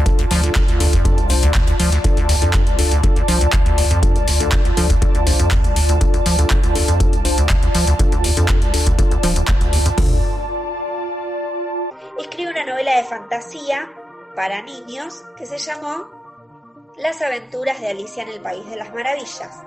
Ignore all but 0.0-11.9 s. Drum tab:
HH |xxoxxxoxxxoxxxox|xxoxxxoxxxoxxxox|xxoxxxoxxxoxxxox|xxoxxxoxxxoxxxox|
SH |x-x---x-x-x---x-|----------------|----------------|----------------|
CP |----x-------x---|----x-------x---|----x-------x---|----x-------x---|
SD |--o-o-------o--o|----------------|----------------|----------------|
FT |----------------|----------------|----------------|----------------|
BD |o---o--oo---o---|o---o---o---o---|o---o--oo---o---|o---o---o---o---|

HH |xxoxxxoxxxoxxxox|o---------------|
SH |----------------|----------------|
CP |----x-------x---|----------------|
SD |----------------|----------------|
FT |----------------|o---------------|
BD |o---o--oo---o---|o---------------|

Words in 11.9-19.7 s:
escribe una novela de fantasía para niños que se llamó Las aventuras de Alicia en el País de las Maravillas